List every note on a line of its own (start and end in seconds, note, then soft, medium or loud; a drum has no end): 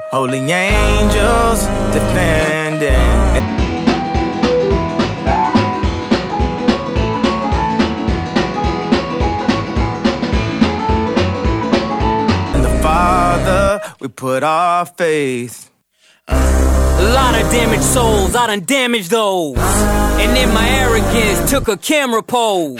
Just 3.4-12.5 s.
3.40 3.57 A2 loud
3.40 3.57 F#3 loud
3.48 3.59 A3 medium
3.48 3.59 C#4 medium
3.48 3.58 E4 medium
3.48 ride medium
3.58 3.74 E1 loud
3.58 3.76 E2 medium
3.58 3.85 E2 medium
3.58 3.76 B2 medium
3.58 3.85 B2 loud
3.58 3.77 E3 medium
3.58 3.76 G#3 medium
3.58 3.76 B3 medium
3.58 3.74 E4 loud
3.58 kick loud
3.58 ride loud
3.76 3.84 E3 medium
3.76 3.85 G#3 medium
3.76 3.86 B3 medium
3.76 3.86 E4 medium
3.76 muted upright bass stroke medium
3.76 ride medium
3.86 4.02 B1 medium
3.86 4.13 E2 medium
3.86 4.13 C#3 medium
3.86 4.04 E3 medium
3.86 4.04 G#3 medium
3.86 4.03 B3 medium
3.86 4.03 E4 medium
3.86 4.41 G5 loud
3.86 snare loud
3.86 ride medium
4.04 4.14 E3 soft
4.04 4.14 G#3 soft
4.04 4.14 B3 medium
4.04 4.15 E4 medium
4.04 muted upright bass stroke medium
4.04 ride medium
4.14 4.30 B1 medium
4.14 4.32 E2 medium
4.14 4.41 E2 loud
4.14 4.32 B2 medium
4.14 4.41 B2 medium
4.14 4.33 E3 medium
4.14 4.32 G#3 medium
4.14 4.32 B3 medium
4.14 4.31 E4 medium
4.14 kick loud
4.14 ride medium
4.32 4.42 E3 medium
4.32 4.42 G#3 medium
4.32 4.43 B3 medium
4.32 4.43 E4 medium
4.32 muted upright bass stroke medium
4.32 ride medium
4.42 4.59 C#2 loud
4.42 4.69 E2 medium
4.42 4.69 C#3 medium
4.42 4.61 E3 medium
4.42 4.61 G#3 medium
4.42 4.60 B3 medium
4.42 4.59 E4 medium
4.42 4.60 B4 loud
4.42 snare loud
4.42 ride medium
4.60 4.70 E3 soft
4.60 4.71 G#3 medium
4.60 4.71 B3 medium
4.60 4.71 E4 medium
4.60 4.70 G4 loud
4.60 muted upright bass stroke medium
4.60 ride medium
4.70 4.86 E1 loud
4.70 4.89 E2 medium
4.70 4.97 E2 medium
4.70 4.89 B2 medium
4.70 4.97 B2 loud
4.70 4.89 E3 medium
4.70 4.89 G#3 medium
4.70 4.88 B3 medium
4.70 4.98 E4 loud
4.70 4.88 E4 medium
4.70 kick loud
4.70 ride medium
4.89 4.98 E3 soft
4.89 4.99 G#3 soft
4.89 5.00 B3 medium
4.89 4.99 E4 medium
4.89 ride medium
4.99 5.15 G#1 medium
4.99 5.25 E2 medium
4.99 5.26 C#3 loud
4.99 5.17 E3 medium
4.99 5.17 G#3 medium
4.99 5.16 B3 medium
4.99 5.15 E4 medium
4.99 snare loud
4.99 ride medium
5.16 5.28 E3 medium
5.16 5.28 G#3 medium
5.16 5.27 B3 medium
5.16 5.27 E4 medium
5.16 muted upright bass stroke medium
5.16 ride medium
5.26 5.43 B1 loud
5.26 5.53 B2 medium
5.26 5.45 B2 medium
5.26 5.54 F#3 medium
5.26 5.45 F#3 medium
5.26 5.46 B3 medium
5.26 5.45 D#4 medium
5.26 5.44 F#4 medium
5.26 5.42 F#5 medium
5.26 5.44 A5 medium
5.26 kick loud
5.26 ride medium
5.43 5.56 D#4 medium
5.43 5.56 F#4 medium
5.43 5.54 F#5 medium
5.43 5.52 B5 medium
5.43 ride medium
5.48 5.55 B3 soft
5.53 5.71 G#2 medium
5.53 5.81 B2 medium
5.53 5.73 F#3 medium
5.53 5.82 G#3 loud
5.53 5.73 B3 medium
5.53 5.74 D#4 medium
5.53 5.82 B5 loud
5.53 snare loud
5.53 ride medium
5.58 5.72 F#4 medium
5.73 5.83 B3 soft
5.73 5.84 D#4 medium
5.73 5.84 F#4 medium
5.73 ride medium
5.83 5.99 E1 medium
5.83 6.01 E2 medium
5.83 6.10 E2 medium
5.83 6.01 B2 medium
5.83 6.10 B2 medium
5.83 6.01 E3 medium
5.83 6.01 G#3 medium
5.83 6.02 B3 medium
5.83 6.00 E4 medium
5.83 kick loud
5.83 crash loud
6.01 6.10 E3 soft
6.01 6.11 G#3 medium
6.01 6.12 B3 soft
6.01 6.12 E4 medium
6.01 ride medium
6.11 6.27 B1 medium
6.11 6.38 E2 medium
6.11 6.38 C#3 loud
6.11 6.29 E3 medium
6.11 6.30 G#3 medium
6.11 6.29 B3 medium
6.11 6.28 E4 medium
6.11 6.30 F#4 medium
6.11 snare loud
6.11 ride medium
6.29 6.39 E3 soft
6.29 6.39 G#3 soft
6.29 6.40 B3 medium
6.29 6.40 E4 medium
6.29 6.58 G#4 loud
6.29 muted upright bass stroke medium
6.29 ride medium
6.39 6.55 B1 medium
6.39 6.57 E2 medium
6.39 6.66 E2 medium
6.39 6.58 B2 medium
6.39 6.66 B2 medium
6.39 6.58 E3 medium
6.39 6.58 G#3 medium
6.39 6.57 B3 medium
6.39 6.56 E4 medium
6.39 kick loud
6.39 ride medium
6.57 6.67 E3 soft
6.57 6.68 G#3 medium
6.57 6.68 B3 soft
6.57 6.68 E4 medium
6.57 6.67 B4 medium
6.57 ride medium
6.67 6.84 C#2 medium
6.67 6.94 E2 medium
6.67 6.94 C#3 loud
6.67 6.86 E3 medium
6.67 6.86 G#3 medium
6.67 6.86 B3 medium
6.67 6.84 E4 medium
6.67 6.84 C#5 loud
6.67 snare loud
6.67 ride medium
6.85 6.95 E3 medium
6.85 6.96 G#3 medium
6.85 6.96 B3 medium
6.85 6.96 E4 medium
6.85 6.95 B4 loud
6.85 muted upright bass stroke medium
6.85 ride medium
6.95 7.11 A1 medium
6.95 7.22 A2 medium
6.95 7.14 A2 medium
6.95 7.14 E3 medium
6.95 7.22 E3 medium
6.95 7.14 A3 medium
6.95 7.13 C#4 medium
6.95 7.12 E4 medium
6.95 7.14 A4 loud
6.95 kick loud
6.95 ride medium
7.13 7.23 A3 soft
7.13 7.24 C#4 soft
7.13 7.24 E4 medium
7.13 7.24 B4 loud
7.13 ride medium
7.23 7.40 C#2 medium
7.23 7.51 A2 medium
7.23 7.41 E3 medium
7.23 7.51 F#3 loud
7.23 7.42 A3 medium
7.23 7.42 C#4 medium
7.23 7.40 E4 medium
7.23 7.43 C#5 loud
7.23 snare loud
7.23 ride loud
7.42 7.53 A3 soft
7.42 7.53 C#4 medium
7.42 7.52 E4 medium
7.42 7.54 G#4 medium
7.42 muted upright bass stroke medium
7.42 ride medium
7.51 7.68 C#2 medium
7.51 7.70 A2 medium
7.51 7.79 A2 medium
7.51 7.70 E3 medium
7.51 7.79 E3 loud
7.51 7.71 A3 medium
7.51 7.69 C#4 medium
7.51 7.68 E4 medium
7.51 7.81 A4 medium
7.51 kick loud
7.51 ride medium
7.69 7.79 A3 soft
7.69 7.80 C#4 medium
7.69 7.80 E4 medium
7.69 muted upright bass stroke medium
7.69 ride medium
7.79 7.96 D#2 medium
7.79 8.06 A2 medium
7.79 7.98 E3 medium
7.79 8.07 F#3 medium
7.79 7.98 A3 medium
7.79 7.97 C#4 medium
7.79 7.95 E4 medium
7.79 snare loud
7.79 ride medium
7.97 8.08 A3 medium
7.97 8.08 C#4 medium
7.97 8.08 E4 medium
7.97 ride medium
8.07 8.24 E1 loud
8.07 8.26 E2 medium
8.07 8.34 E2 medium
8.07 8.26 B2 medium
8.07 8.35 B2 loud
8.07 8.26 E3 medium
8.07 8.25 G#3 medium
8.07 8.25 B3 medium
8.07 8.24 E4 medium
8.07 kick loud
8.07 ride medium
8.25 8.35 E3 soft
8.25 8.36 G#3 medium
8.25 8.36 B3 medium
8.25 8.36 E4 medium
8.25 ride medium
8.36 8.52 B1 loud
8.36 8.62 E2 medium
8.36 8.62 C#3 loud
8.36 8.54 E3 medium
8.36 8.54 G#3 medium
8.36 8.54 B3 medium
8.36 8.53 E4 medium
8.36 8.55 F#4 medium
8.36 snare loud
8.36 ride medium
8.53 8.63 E3 soft
8.53 8.64 G#3 soft
8.53 8.64 B3 medium
8.53 8.64 E4 medium
8.53 8.93 G#4 loud
8.53 muted upright bass stroke medium
8.53 ride medium
8.63 8.80 B1 loud
8.63 8.82 E2 medium
8.63 8.91 E2 medium
8.63 8.82 B2 medium
8.63 8.91 B2 loud
8.63 8.82 E3 medium
8.63 8.81 G#3 medium
8.63 8.81 B3 medium
8.63 8.80 E4 medium
8.63 kick loud
8.63 ride medium
8.81 8.90 E3 soft
8.81 8.91 G#3 soft
8.81 8.92 B3 medium
8.81 8.92 E4 medium
8.81 muted upright bass stroke medium
8.81 ride medium
8.91 9.08 C#2 medium
8.91 9.18 E2 medium
8.91 9.19 C#3 loud
8.91 9.10 E3 medium
8.91 9.09 G#3 medium
8.91 9.08 B3 medium
8.91 9.08 E4 medium
8.91 9.11 C#5 loud
8.91 snare loud
8.91 ride medium
9.09 9.19 E3 medium
9.09 9.19 G#3 medium
9.09 9.20 B3 medium
9.09 9.20 E4 medium
9.09 9.21 B4 loud
9.09 muted upright bass stroke medium
9.09 ride medium
9.19 9.36 E1 loud
9.19 9.38 E2 medium
9.19 9.46 E2 medium
9.19 9.38 B2 medium
9.19 9.47 B2 loud
9.19 9.38 E3 medium
9.19 9.38 G#3 medium
9.19 9.37 B3 medium
9.19 9.36 E4 medium
9.19 9.40 G#4 loud
9.19 kick loud
9.19 ride medium
9.37 9.47 E3 soft
9.37 9.47 G#3 soft
9.37 9.48 B3 soft
9.37 9.48 E4 soft
9.37 9.50 B4 medium
9.37 muted upright bass stroke medium
9.37 ride medium
9.48 9.64 G#1 medium
9.48 9.75 E2 medium
9.48 9.75 C#3 medium
9.48 9.66 E3 medium
9.48 9.65 G#3 medium
9.48 9.64 B3 medium
9.48 9.64 E4 medium
9.48 9.55 C#5 loud
9.48 snare loud
9.48 ride loud
9.65 9.75 E3 soft
9.65 9.75 G#3 medium
9.65 9.75 B3 medium
9.65 9.76 E4 medium
9.65 9.72 F#4 medium
9.65 ride medium
9.75 9.92 A1 loud
9.75 9.94 E2 medium
9.75 10.03 E2 medium
9.75 9.94 B2 medium
9.75 10.03 B2 medium
9.75 9.94 E3 medium
9.75 9.94 G#3 medium
9.75 9.93 B3 medium
9.75 9.92 E4 medium
9.75 10.05 G#4 medium
9.75 kick loud
9.75 ride medium
9.93 10.02 E3 medium
9.93 10.03 G#3 soft
9.93 10.04 B3 medium
9.93 10.04 E4 medium
9.93 ride medium
10.03 10.21 C#2 medium
10.03 10.31 E2 medium
10.03 10.31 C#3 medium
10.03 10.22 E3 medium
10.03 10.22 G#3 medium
10.03 10.21 B3 medium
10.03 10.20 E4 medium
10.03 snare loud
10.03 ride medium
10.21 10.31 E3 medium
10.21 10.32 G#3 medium
10.21 10.32 B3 medium
10.21 10.32 E4 medium
10.21 muted upright bass stroke medium
10.21 snare medium
10.31 10.48 A1 loud
10.31 10.50 A2 medium
10.31 10.59 A2 medium
10.31 10.50 E3 medium
10.31 10.59 E3 medium
10.31 10.50 A3 medium
10.31 10.49 C#4 medium
10.31 10.48 E4 medium
10.31 kick loud
10.31 crash loud
10.31 ride medium
10.49 10.59 A3 medium
10.49 10.60 C#4 medium
10.49 10.60 E4 medium
10.49 ride medium
10.59 10.77 E2 medium
10.59 10.87 A2 medium
10.59 10.78 E3 medium
10.59 10.87 F#3 medium
10.59 10.78 A3 medium
10.59 10.78 C#4 medium
10.59 10.76 E4 medium
10.59 10.78 G#4 medium
10.59 snare loud
10.59 ride medium
10.78 10.88 A3 soft
10.78 10.89 C#4 medium
10.78 10.88 E4 medium
10.78 11.06 A4 loud
10.78 ride medium
10.88 11.05 E2 medium
10.88 11.06 A2 medium
10.88 11.14 A2 medium
10.88 11.15 E3 medium
10.88 11.06 E3 medium
10.88 11.07 A3 medium
10.88 11.07 C#4 medium
10.88 11.05 E4 medium
10.88 kick loud
10.88 ride medium
11.06 11.16 A3 soft
11.06 11.17 C#4 soft
11.06 11.17 E4 medium
11.06 11.15 B4 medium
11.06 ride medium
11.15 11.33 F#2 medium
11.15 11.42 A2 medium
11.15 11.34 E3 medium
11.15 11.43 F#3 loud
11.15 11.35 A3 medium
11.15 11.34 C#4 medium
11.15 11.33 E4 medium
11.15 11.33 C#5 loud
11.15 snare loud
11.15 ride medium
11.33 11.43 A3 medium
11.33 11.44 C#4 medium
11.33 11.44 E4 medium
11.33 11.44 B4 loud
11.33 ride medium
11.44 11.60 A1 loud
11.44 11.62 A2 medium
11.44 11.71 A2 medium
11.44 11.62 E3 medium
11.44 11.71 E3 loud
11.44 11.62 A3 medium
11.44 11.61 C#4 medium
11.44 11.60 E4 medium
11.44 11.61 A4 loud
11.44 kick loud
11.44 ride medium
11.61 11.71 A3 soft
11.61 11.72 C#4 medium
11.61 11.72 E4 medium
11.61 11.71 B4 loud
11.61 ride medium
11.71 11.89 C#2 medium
11.71 11.99 A2 medium
11.71 11.90 E3 medium
11.71 11.99 F#3 medium
11.71 11.90 A3 medium
11.71 11.89 C#4 medium
11.71 11.88 E4 medium
11.71 11.90 C#5 loud
11.71 snare loud
11.71 ride medium
11.89 11.99 A3 soft
11.89 12.00 C#4 soft
11.89 12.00 E4 medium
11.89 12.00 G#4 medium
11.89 muted upright bass stroke medium
11.89 ride medium
12.00 12.16 C#2 loud
12.00 12.18 A2 medium
12.00 12.27 A2 medium
12.00 12.18 E3 medium
12.00 12.27 E3 loud
12.00 12.18 A3 medium
12.00 12.18 C#4 medium
12.00 12.16 E4 medium
12.00 12.27 A4 medium
12.00 kick loud
12.00 ride medium
12.18 12.28 A3 soft
12.18 12.28 C#4 soft
12.18 12.28 E4 medium
12.18 muted upright bass stroke medium
12.18 ride medium
12.28 12.44 F#2 medium
12.28 12.53 A2 medium
12.28 12.46 E3 medium
12.28 12.53 F#3 loud
12.28 12.47 A3 medium
12.28 12.46 C#4 medium
12.28 12.45 E4 medium
12.28 snare loud
12.28 ride medium
12.46 12.53 A3 medium
12.46 12.53 C#4 medium
12.46 12.53 E4 medium
12.46 ride medium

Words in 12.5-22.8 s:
In the Father, we put our faith. A lot of damaged souls, I done damaged those. And in my arrogance, took a camera pose.